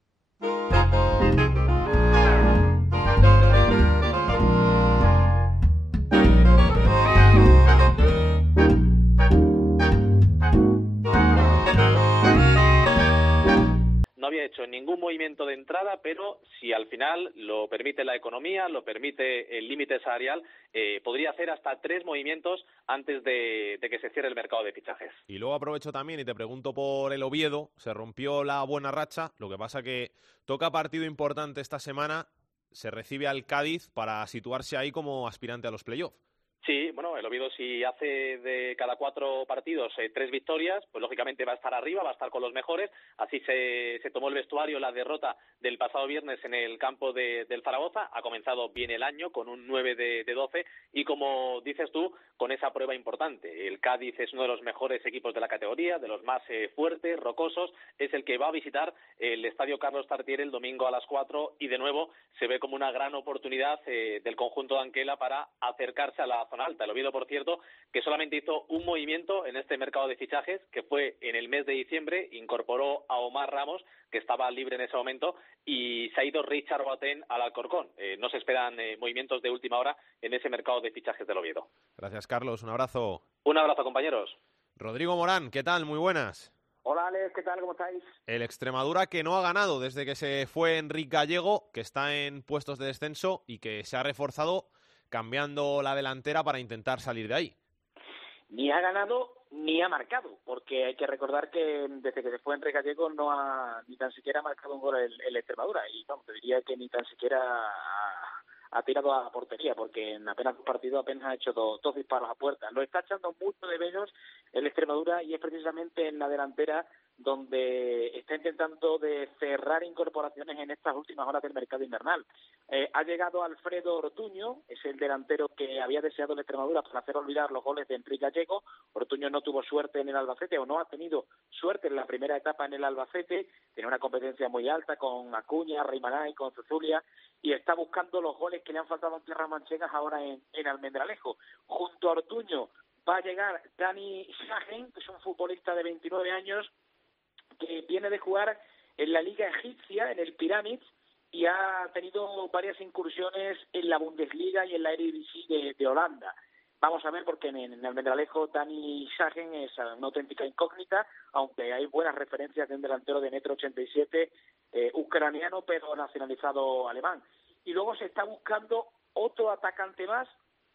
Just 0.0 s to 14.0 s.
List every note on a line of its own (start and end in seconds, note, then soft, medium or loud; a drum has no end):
0.42 0.70 G#3 medium
0.42 0.70 D#4 medium
0.42 0.70 F4 medium
0.42 0.71 A#4 medium
0.70 1.09 F1 medium
0.70 0.81 G#3 medium
0.70 0.82 D#4 medium
0.70 0.84 F4 medium
0.70 0.82 F4 medium
0.70 0.84 C5 medium
0.70 0.81 C5 medium
0.70 0.84 D#5 medium
0.70 0.84 G#5 medium
0.92 1.31 G#3 medium
0.92 1.31 D#4 medium
0.92 1.31 F4 medium
0.92 1.31 C5 medium
1.12 1.21 G#1 soft
1.19 1.32 E1 medium
1.19 1.31 G#3 soft
1.19 1.31 C4 soft
1.19 1.32 D#4 soft
1.19 1.29 F4 medium
1.19 1.32 G4 soft
1.19 1.29 C5 medium
1.19 1.29 D#5 medium
1.19 1.29 A#5 medium
1.32 1.78 C2 medium
1.37 1.45 F3 medium
1.37 1.45 C4 medium
1.37 1.45 D#4 medium
1.37 1.45 G#4 medium
1.55 1.65 D#3 medium
1.55 1.65 G#3 medium
1.55 1.65 C4 medium
1.55 1.65 G4 medium
1.68 1.85 G#3 medium
1.68 1.84 C4 medium
1.68 1.84 D#4 medium
1.68 1.85 F4 medium
1.81 muted upright bass stroke soft
1.86 2.77 F3 medium
1.86 2.77 A#3 medium
1.86 2.77 D4 medium
1.86 2.76 G#4 medium
1.93 2.52 A#1 medium
2.12 2.42 F4 medium
2.12 2.42 A#4 medium
2.12 2.42 D5 medium
2.12 2.42 G#5 medium
2.41 2.54 G#3 medium
2.41 2.54 C4 soft
2.41 2.54 D4 soft
2.41 2.54 F4 medium
2.41 2.52 F4 medium
2.41 2.52 A#4 medium
2.41 2.52 D5 medium
2.41 2.52 G#5 medium
2.55 3.01 F1 medium
2.92 3.19 G#3 medium
2.92 3.18 D4 medium
2.92 3.18 F4 medium
2.92 3.19 A#4 medium
3.04 3.16 F#1 medium
3.04 3.14 F4 medium
3.04 3.14 A#4 medium
3.04 3.14 D5 medium
3.04 3.14 G5 medium
3.17 3.63 G1 medium
3.23 3.38 G#3 medium
3.23 3.37 C#4 medium
3.23 3.38 F4 medium
3.23 3.37 C5 medium
3.42 3.51 G#3 medium
3.42 3.51 C#4 medium
3.42 3.51 F4 medium
3.42 3.51 C5 medium
3.49 3.94 F4 medium
3.49 3.94 A#4 medium
3.49 3.94 D5 medium
3.49 3.94 G5 medium
3.53 3.68 A#3 medium
3.53 3.68 F4 medium
3.53 3.68 G4 medium
3.53 3.68 D5 medium
3.67 3.78 G3 medium
3.67 3.78 A#3 soft
3.67 3.78 D4 soft
3.67 3.97 D4 medium
3.67 3.78 F4 medium
3.67 3.97 F4 medium
3.67 muted upright bass stroke soft
3.71 3.98 G3 medium
3.71 3.98 A#4 medium
3.79 4.25 D2 medium
4.02 4.12 A#3 medium
4.02 4.12 F4 medium
4.02 4.12 G4 medium
4.02 4.12 D5 medium
4.13 4.29 G#3 medium
4.13 4.29 C#4 medium
4.13 4.29 F4 medium
4.13 4.29 C5 medium
4.28 4.39 A1 medium
4.28 4.37 F4 medium
4.28 4.37 A#4 medium
4.28 4.36 D5 medium
4.28 4.37 F5 medium
4.32 5.31 G#3 medium
4.32 5.30 D4 medium
4.32 5.31 F4 medium
4.32 5.31 A#4 medium
4.40 4.98 A#1 medium
4.40 5.25 G#3 soft
4.40 5.25 C4 soft
4.40 5.25 D4 soft
4.40 5.26 F4 soft
5.01 5.59 F1 medium
5.01 5.47 F4 medium
5.01 5.47 A#4 medium
5.01 5.47 D5 medium
5.01 5.47 G#5 medium
5.62 5.91 D#2 medium
5.94 6.22 C#2 medium
6.11 6.23 G3 medium
6.11 6.42 G3 medium
6.11 6.23 A#3 medium
6.11 6.23 C#4 medium
6.11 6.41 C#4 medium
6.11 6.21 D#4 medium
6.11 6.23 D#4 medium
6.11 6.42 D#4 medium
6.11 6.24 F4 medium
6.11 6.21 A#4 medium
6.11 6.41 A#4 medium
6.11 6.21 C#5 medium
6.11 6.20 G5 medium
6.24 6.62 A#1 medium
6.45 6.56 G#3 medium
6.45 6.55 C#4 medium
6.45 6.55 F4 medium
6.45 6.55 C5 medium
6.57 6.69 A#3 medium
6.57 6.69 D#4 medium
6.57 6.69 G4 medium
6.57 6.69 C#5 medium
6.65 6.74 C#2 medium
6.70 6.74 A4 medium
6.75 6.84 A1 medium
6.75 6.87 G3 medium
6.75 6.86 C#4 medium
6.75 6.86 D#4 medium
6.75 6.87 A#4 medium
6.85 7.14 G#1 medium
6.85 7.05 G#3 medium
6.85 7.05 D#4 medium
6.85 7.05 F#4 medium
6.85 7.05 C5 loud
7.06 7.36 C4 medium
7.06 7.35 F#4 medium
7.06 7.35 G#4 medium
7.06 7.36 D#5 loud
7.15 7.44 G1 medium
7.15 7.28 D#4 medium
7.15 7.28 G#4 medium
7.15 7.28 C5 medium
7.15 7.28 F#5 medium
7.32 7.45 G#3 medium
7.32 7.45 A#3 medium
7.32 7.45 C4 medium
7.32 7.45 D#4 medium
7.32 7.46 F#4 medium
7.37 7.67 G#3 medium
7.37 7.67 D#4 medium
7.37 7.66 F#4 medium
7.37 7.67 C5 medium
7.46 7.84 C2 medium
7.65 7.78 F#3 medium
7.65 7.78 C4 medium
7.65 7.73 D#4 medium
7.65 7.78 D#4 medium
7.65 7.73 G#4 medium
7.65 7.78 A#4 medium
7.65 7.73 C5 medium
7.65 7.73 F#5 medium
7.79 7.87 G#3 medium
7.79 7.88 D#4 medium
7.79 7.87 F#4 medium
7.79 7.88 C5 medium
7.87 7.97 D#2 medium
7.98 8.08 C#2 medium
7.98 8.37 G3 medium
7.98 8.37 C#4 medium
7.98 8.38 D#4 medium
7.98 8.37 A#4 medium
8.08 8.66 D#2 medium
8.56 8.68 G3 medium
8.56 8.68 A#3 medium
8.56 8.68 C#4 medium
8.56 8.65 D#4 medium
8.56 8.68 D#4 medium
8.56 8.69 F4 medium
8.56 8.66 A#4 medium
8.56 8.66 C#5 medium
8.56 8.66 G5 medium
8.70 9.27 A#1 medium
9.19 9.27 D#4 medium
9.19 9.27 A#4 medium
9.19 9.27 C#5 medium
9.19 9.27 G5 medium
9.30 9.89 D#2 medium
9.30 10.15 G3 medium
9.30 10.15 A#3 medium
9.30 10.15 C#4 soft
9.30 10.15 D#4 medium
9.30 10.15 F4 medium
9.79 9.88 D#4 medium
9.79 9.88 A#4 medium
9.79 9.88 C#5 medium
9.79 9.87 G5 medium
9.92 10.20 G2 medium
10.22 10.50 D#2 medium
10.41 10.49 D#4 medium
10.41 10.49 G#4 medium
10.41 10.49 C5 medium
10.41 10.49 F#5 medium
10.53 11.10 G#2 medium
10.53 10.69 G#3 medium
10.53 10.69 A#3 medium
10.53 10.70 C4 medium
10.53 10.70 D#4 soft
10.53 10.70 F#4 medium
11.05 11.32 G#3 medium
11.05 11.32 D#4 medium
11.05 11.32 F#4 medium
11.05 11.32 A#4 medium
11.13 11.59 D#2 medium
11.13 11.30 G#3 soft
11.13 11.30 A#3 soft
11.13 11.30 C4 soft
11.13 11.59 D#4 medium
11.13 11.31 D#4 soft
11.13 11.59 G#4 medium
11.13 11.31 G#4 medium
11.13 11.59 C5 medium
11.13 11.59 F#5 medium
11.36 11.65 G#3 medium
11.36 11.65 D#4 medium
11.36 11.65 F#4 medium
11.36 11.64 C5 medium
11.62 11.71 F#4 medium
11.62 muted upright bass stroke soft
11.66 11.71 A#3 medium
11.66 11.71 D#4 medium
11.66 11.71 C#5 medium
11.73 12.32 G#1 medium
11.73 11.87 D#4 medium
11.73 11.87 G#4 medium
11.73 11.87 C5 medium
11.73 11.87 F#5 medium
11.78 11.94 F#3 medium
11.78 11.93 C4 medium
11.78 11.94 D#4 medium
11.78 11.94 A#4 medium
11.95 12.25 G#3 medium
11.95 12.25 D#4 medium
11.95 12.25 F#4 medium
11.95 12.24 C5 medium
12.22 12.34 G#3 medium
12.22 12.34 A#3 medium
12.22 12.34 C4 medium
12.22 12.37 C4 medium
12.22 12.32 D#4 medium
12.22 12.35 D#4 medium
12.22 12.35 F#4 medium
12.22 12.37 F#4 medium
12.22 12.32 G#4 medium
12.22 12.37 G#4 medium
12.22 12.32 C5 medium
12.22 12.37 D#5 medium
12.22 12.32 F#5 medium
12.35 12.81 C2 medium
12.35 12.55 C#4 medium
12.35 12.55 F#4 medium
12.35 12.55 A#4 medium
12.35 12.55 F5 loud
12.56 12.84 C4 medium
12.56 12.84 F#4 medium
12.56 12.84 G#4 medium
12.56 12.84 D#5 medium
12.85 13.73 A#3 medium
12.85 13.73 D#4 medium
12.85 13.73 G4 medium
12.85 13.73 C#5 medium
12.85 muted upright bass stroke soft
12.96 13.42 D#2 medium
12.96 13.10 D#4 medium
12.96 13.10 A#4 medium
12.96 13.10 C#5 medium
12.96 13.10 G5 medium
13.44 13.56 G3 medium
13.44 13.56 A#3 medium
13.44 13.57 C#4 medium
13.44 13.57 D#4 medium
13.44 13.54 D#4 medium
13.44 13.57 F4 medium
13.44 13.54 A#4 medium
13.44 13.54 C#5 medium
13.44 13.54 G5 medium
13.44 muted upright bass stroke soft
13.57 14.04 A#1 medium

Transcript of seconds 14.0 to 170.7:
no había hecho ningún movimiento de entrada, pero si al final lo permite la economía, lo permite el límite salarial, eh, podría hacer hasta tres movimientos antes de, de que se cierre el mercado de fichajes. Y luego aprovecho también y te pregunto por el Oviedo, se rompió la buena racha, lo que pasa que toca partido importante esta semana se recibe al Cádiz para situarse ahí como aspirante a los playoffs. Sí, bueno, el Oviedo si hace de cada cuatro partidos eh, tres victorias, pues lógicamente va a estar arriba, va a estar con los mejores. Así se, se tomó el vestuario la derrota del pasado viernes en el campo de, del Zaragoza. Ha comenzado bien el año con un 9 de, de 12 y como dices tú, con esa prueba importante. El Cádiz es uno de los mejores equipos de la categoría, de los más eh, fuertes, rocosos. Es el que va a visitar el Estadio Carlos Tartiere el domingo a las cuatro y de nuevo se ve como una gran oportunidad eh, del conjunto de Anquela para acercarse a la zona alta. El Oviedo, por cierto, que solamente hizo un movimiento en este mercado de fichajes, que fue en el mes de diciembre, incorporó a Omar Ramos, que estaba libre en ese momento, y se ha ido Richard Boateng al Alcorcón. Eh, no se esperan eh, movimientos de última hora en ese mercado de fichajes del Oviedo. Gracias, Carlos. Un abrazo. Un abrazo, compañeros. Rodrigo Morán, ¿qué tal? Muy buenas. Hola Alex, ¿qué tal? ¿Cómo estáis? El Extremadura que no ha ganado desde que se fue Enrique Gallego, que está en puestos de descenso y que se ha reforzado cambiando la delantera para intentar salir de ahí. Ni ha ganado ni ha marcado, porque hay que recordar que desde que se fue Enrique Gallego no ha ni tan siquiera ha marcado un gol el, Extremadura y vamos, te diría que ni tan siquiera ha, tirado a portería, porque en apenas un partido apenas ha hecho dos disparos a puerta. Lo está echando mucho de menos el Extremadura y es precisamente en la delantera donde está intentando de cerrar incorporaciones en estas últimas horas del mercado invernal. Eh, ha llegado Alfredo Ortuño, es el delantero que había deseado la Extremadura para hacer olvidar los goles de Enrique Gallego. Ortuño no tuvo suerte en el Albacete o no ha tenido suerte en la primera etapa en el Albacete. Tiene una competencia muy alta con Acuña, Reimanay, con Cezulia y está buscando los goles que le han faltado en tierras manchegas ahora en, en Almendralejo. Junto a Ortuño va a llegar Dani Sagen, que es un futbolista de 29 años que viene de jugar en la liga egipcia, en el Pyramids, y ha tenido varias incursiones en la Bundesliga y en la Eredivisie de, Holanda. Vamos a ver porque en, en el Mendralejo Dani Sagen es una auténtica incógnita, aunque hay buenas referencias de un delantero de metro 87 eh, ucraniano pero nacionalizado alemán. Y luego se está buscando otro atacante más.